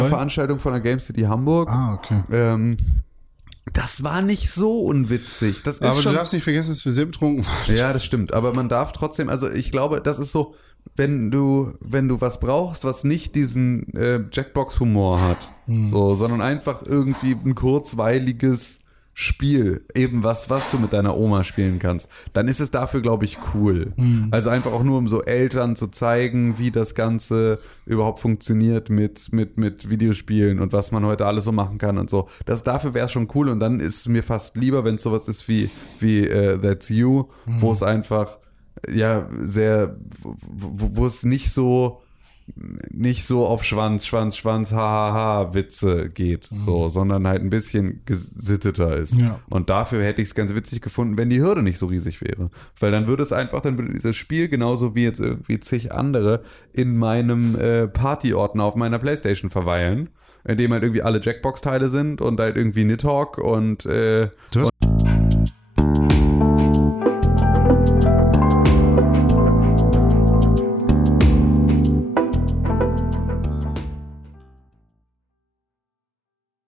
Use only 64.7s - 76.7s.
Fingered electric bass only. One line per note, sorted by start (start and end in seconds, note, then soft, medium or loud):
64.82 65.43 A1 medium
65.78 66.88 D2 medium
67.23 68.31 E1 medium
68.34 69.26 D2 medium
69.29 69.90 A1 medium
69.93 70.54 A1 medium
70.89 71.98 D2 medium
72.34 73.41 E1 medium
73.44 74.40 D2 medium
74.40 74.68 C2 medium
74.72 75.00 A1 medium